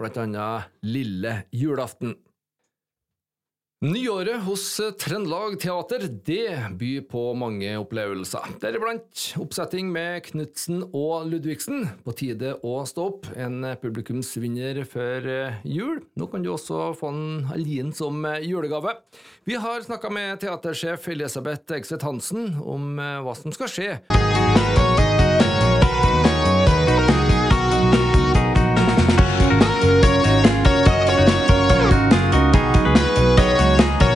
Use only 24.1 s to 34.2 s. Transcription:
<<
  \new Staff \with { instrumentName = "Glockenspiel" } { \time 4/4 \key fis \major \tempo 4 = 143 r1 | r1 | r1 | r1 |
r4. cis'''8 eis'''8 fis'''8 dis'''8 cis'''8 | b''8. r2. r16 | }
  \new Staff \with { instrumentName = "Lead electric guitar" } { \time 4/4 \key fis \major gis'4 b'8 cis''8 dis''4 cis''4 | b'4 cis''4 b'8. ais'16 gis'4 | fis'2 r2 | r4 ais'4 cis''4 r8 cis''8 |
dis''8 cis''2 r4. | r4 b'4 cis''4 r8 cis''8 | }
  \new Staff \with { instrumentName = "Clean electric guitar" } { \time 4/4 \key fis \major <dis' gis'>8 <dis' fis'>8 <fis' ais'>4 <dis' gis'>8 <dis' fis'>8 <fis' ais'>4 | <fis' ais'>8 <dis' fis'>8 <dis' gis'>4. <dis' fis'>8 <dis' fis'>4 | <fis' ais'>8 <dis' fis'>8 <fis' ais'>4 <dis' gis'>8 <dis' fis'>8 <fis' ais'>4 | <cis' fis'>8. <fis' ais'>16 <fis' ais'>4 <ais' cis''>8 <dis' fis'>8 <eis' gis'>8 <fis' ais'>8 |
<cis' fis'>8. <dis' fis'>8. <fis' ais'>8 <ais' cis''>8 <dis' fis'>8 <eis' gis'>8 <dis' fis'>8 | <dis' gis'>8. <gis' b'>16 <gis' b'>4 <b' dis''>8 <dis' fis'>8 <dis' gis'>8 <fis' ais'>8 | }
  \new Staff \with { instrumentName = "Steel-string acoustic guitar" } { \time 4/4 \key fis \major <gis, dis fis b dis' gis'>8 <fis b dis' gis'>8 <gis, dis fis b dis' gis'>8 <fis b dis' gis'>8 <fis b dis' gis'>8 <fis b dis' gis'>8 <gis, dis fis b dis' gis'>8 <fis b dis' gis'>8 | <b, dis fis b dis' ais'>8 <fis b dis' ais'>8 <b, dis fis b dis' ais'>8 <fis b dis' ais'>8 <fis b dis' ais'>8 <fis b dis' ais'>8 <b, dis fis b dis' ais'>8 <fis b dis' ais'>8 | <b, dis fis b dis' ais'>8 <fis b dis' ais'>8 <b, dis fis b dis' ais'>8 <fis b dis' ais'>8 <fis b dis' ais'>8 <fis b dis' ais'>8 <b, dis fis b dis' ais'>8 <fis b dis' ais'>8 | <fis cis' eis' ais'>8 <cis' eis' ais'>8 <fis cis' eis' ais'>8 <cis' eis' ais'>8 <fis cis' eis' ais'>8 <cis' eis' ais'>8 <fis cis' eis' ais'>8 <cis' eis' ais'>8 |
<fis cis' eis' ais'>8 <cis' eis' ais'>8 <fis cis' eis' ais'>8 <cis' eis' ais'>8 <fis cis' eis' ais'>8 <cis' eis' ais'>8 <fis cis' eis' ais'>8 <cis' eis' ais'>8 | <b, dis fis b dis' gis'>8 <fis b dis' gis'>8 <fis b dis' gis'>8 <fis b dis' gis'>8 <b, dis fis b dis' gis'>8 <fis b dis' gis'>8 <fis b dis' gis'>8 <fis b dis' gis'>8 | }
  \new Staff \with { instrumentName = "Picked electric bass" } { \clef bass \time 4/4 \key fis \major gis,,8. gis,,8. ais,,8 gis,,8 fis,,4 ais,,8 | b,,8. dis,8. fis,8 dis,8 b,,8 cis,8 b,,8 | b,,8. b,,8. cis,8 b,,8 ais,,4 eis,,8 | fis,,8. gis,,8 r16 fis,,4 gis,,4 eis,,8 |
fis,,8. fis,,8 r16 fis,,8 ais,,8 gis,,8 fis,,8 cis,8 | b,,8. cis,8 r16 b,,4 cis,4 ais,,8 | }
  \new DrumStaff \with { instrumentName = "Drums" } \drummode { \time 4/4 <hh bd>8 hh8 <hh sn>8 <hh bd>8 <hh bd>8 <hh bd>8 <hh sn>8 hh8 | <hh bd>8 <hh bd>8 <hh sn>8 hh8 <hh bd>8 hh8 <hh sn>8 <hh bd>8 | <hh bd>8 hh8 <hh sn>8 <hh bd>8 <hh bd>8 <hh bd>8 sn16 sn16 sn16 sn16 | <cymc bd>8 <hh bd>8 <hh sn>8 hh8 <hh bd>8 hh8 <hh sn>8 <hh bd>8 |
<hh bd>8 hh8 <hh sn>8 <hh bd>8 <hh bd>8 <hh bd>8 <hh sn>8 hh8 | <hh bd>8 <hh bd>8 <hh sn>8 hh8 <hh bd>8 hh8 <hh sn>8 <hh bd>8 | }
>>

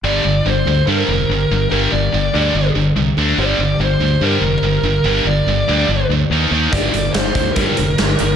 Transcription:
<<
  \new Staff \with { instrumentName = "Lead electric guitar" } { \time 4/4 \key g \minor \tempo 4 = 144 d''4 c''4 bes'2 | bes'8 d''2 r4. | d''4 c''4 bes'2 | bes'8 d''2 r4. |
d''4 c''4 bes'2 | }
  \new Staff \with { instrumentName = "Distorted electric guitar" } { \clef bass \time 4/4 \key g \minor <g, d g>8 <g, d>8 <g, d>8 <g, d>8 <g, d g>8 <g, d>8 <g, d>8 <g, d>8 | <g, d g>8 <g, d>8 <g, d>8 <g, d g>8 <g, d>8 <g, d>8 <g, d>8 <d a d'>8 | <g, d g>8 <g, d>8 <g, d>8 <g, d>8 <g, d g>8 <g, d>8 <g, d>8 <g, d>8 | <g, d g>8 <g, d>8 <g, d>8 <g, d g>8 <g, d>8 <g, d>8 <ees bes ees'>8 <ees bes ees'>8 |
<g, d g>8 <g, d>8 <g, d>8 <g, d>8 <g, d g>8 <g, d>8 <g, d>8 <g, d>8 | }
  \new Staff \with { instrumentName = "Overdriven electric guitar" } { \clef bass \time 4/4 \key g \minor <g, d g>8 <g, d>8 <g, d>8 <g, d>8 <g, d g>8 <g, d>8 <g, d>8 <g, d>8 | <g, d g>8 <g, d>8 <g, d>8 <g, d g>8 <g, d>8 <g, d>8 <g, d>8 <d a d'>8 | <g, d g>8 <g, d>8 <g, d>8 <g, d>8 <g, d g>8 <g, d>8 <g, d>8 <g, d>8 | <g, d g>8 <g, d>8 <g, d>8 <g, d g>8 <g, d>8 <g, d>8 <ees bes ees'>8 <ees bes ees'>8 |
<g, d g>8 <g, d>8 <g, d>8 <g, d>8 <g, d g>8 <g, d>8 <g, d>8 <g, d>8 | }
  \new Staff \with { instrumentName = "Fingered electric bass" } { \clef bass \time 4/4 \key g \minor g,,8 g,,8 g,,8 d,8 g,8 f,,8 g,,8 g,,8 | g,,8 g,,8 g,,8 d,8 g,,8 g,,8 c,8 d,8 | g,,8 g,,8 g,,8 d,8 g,8 f,,8 g,,8 g,,8 | g,,8 g,,8 g,,8 d,8 g,,8 d,8 ees,8 ees,8 |
g,,8 g,,8 g,,8 d,8 g,8 f,,8 g,,8 g,,8 | }
  \new DrumStaff \with { instrumentName = "Drums" } \drummode { \time 4/4 r4 r4 r4 r4 | r4 r4 r4 r4 | r4 r4 r4 r4 | r4 r4 r4 r4 |
<hh bd>8 hh8 <hh sn>8 <hh bd sn>8 <hh bd>8 hh8 <hh sn>8 hh8 | }
>>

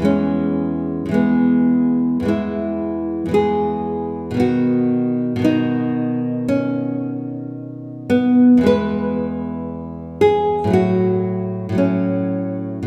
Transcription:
\new Staff \with { instrumentName = "Nylon-string guitar" } { \clef bass \time 4/4 \key e \major \tempo 4 = 57 << { cis'4 b4 e'4 gis'4 | fis'4 dis'4 cis'4. b8 | b'4. gis'8 fis'4 cis'4 | } \\ { <e, e gis>4 <e, e gis>4 <e, e gis>4 <e, e gis>4 | <b, dis b>4 <b, dis b>2. | <e, e gis>2 <a, fis a>4 <a, fis a>4 | } >> }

